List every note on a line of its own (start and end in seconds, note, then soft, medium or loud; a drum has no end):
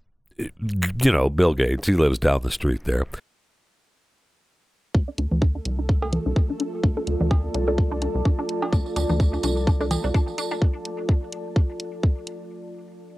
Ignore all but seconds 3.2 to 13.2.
4.95 5.03 D2 loud
4.95 10.63 A3 medium
4.95 12.50 F4 medium
4.95 10.63 A4 medium
4.95 kick loud
5.06 5.10 D4 medium
5.06 12.50 A4 medium
5.18 5.27 D2 medium
5.18 5.22 D4 medium
5.18 closed hi-hat medium
5.32 5.60 D2 medium
5.32 low conga medium
5.42 5.44 D4 medium
5.42 kick loud
5.55 5.58 D4 medium
5.65 6.19 C2 medium
5.65 closed hi-hat medium
5.71 12.50 A5 medium
5.79 5.81 D4 medium
5.89 5.93 D4 medium
5.89 kick loud
6.02 12.51 D5 medium
6.02 cowbell medium
6.02 low bongo medium
6.13 6.15 D4 medium
6.13 closed hi-hat medium
6.13 low conga medium
6.26 6.33 C2 medium
6.26 6.29 D4 medium
6.36 kick loud
6.50 6.52 D4 medium
6.60 6.64 D4 medium
6.60 closed hi-hat medium
6.84 6.92 D2 medium
6.84 6.86 D4 medium
6.84 kick loud
6.97 7.00 D4 medium
6.97 low bongo medium
7.07 7.16 D2 medium
7.07 closed hi-hat medium
7.20 7.49 D2 medium
7.20 7.23 D4 medium
7.20 low conga medium
7.31 7.35 D4 medium
7.31 kick loud
7.31 cowbell medium
7.54 8.08 C2 medium
7.54 7.57 D4 medium
7.54 closed hi-hat medium
7.68 7.71 D4 medium
7.68 low bongo medium
7.78 kick loud
7.91 7.93 D4 medium
8.02 8.06 D4 medium
8.02 closed hi-hat medium
8.15 8.22 C2 loud
8.25 8.28 D4 medium
8.25 kick loud
8.39 8.42 D4 medium
8.49 closed hi-hat medium
8.62 8.64 D4 medium
8.62 cowbell medium
8.73 8.81 D2 loud
8.73 8.76 D4 medium
8.73 kick loud
8.73 tambourine soft
8.86 tambourine soft
8.96 9.05 D2 medium
8.96 8.99 D4 medium
8.96 closed hi-hat medium
8.96 tambourine medium
9.09 9.38 D2 medium
9.09 9.13 D4 medium
9.09 tambourine soft
9.09 low conga medium
9.20 kick loud
9.20 tambourine medium
9.33 9.35 D4 medium
9.33 tambourine soft
9.43 9.97 C2 medium
9.43 9.47 D4 medium
9.43 closed hi-hat loud
9.43 tambourine loud
9.57 tambourine soft
9.67 9.69 D4 medium
9.67 kick loud
9.67 tambourine medium
9.80 9.83 D4 medium
9.80 tambourine soft
9.80 low bongo medium
9.91 closed hi-hat medium
9.91 tambourine medium
9.91 cowbell medium
9.91 low conga medium
10.04 10.11 C2 loud
10.04 10.06 D4 medium
10.04 tambourine soft
10.14 10.18 D4 medium
10.14 kick loud
10.14 tambourine medium
10.28 tambourine soft
10.38 10.40 D4 medium
10.38 closed hi-hat loud
10.38 tambourine medium
10.51 10.54 D4 medium
10.51 tambourine soft
10.62 kick loud
10.85 closed hi-hat medium
11.09 kick loud
11.32 closed hi-hat medium
11.56 kick loud
11.80 closed hi-hat medium
12.03 kick loud
12.27 closed hi-hat medium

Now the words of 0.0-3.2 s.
you know, Bill Gates, he lives down the street there.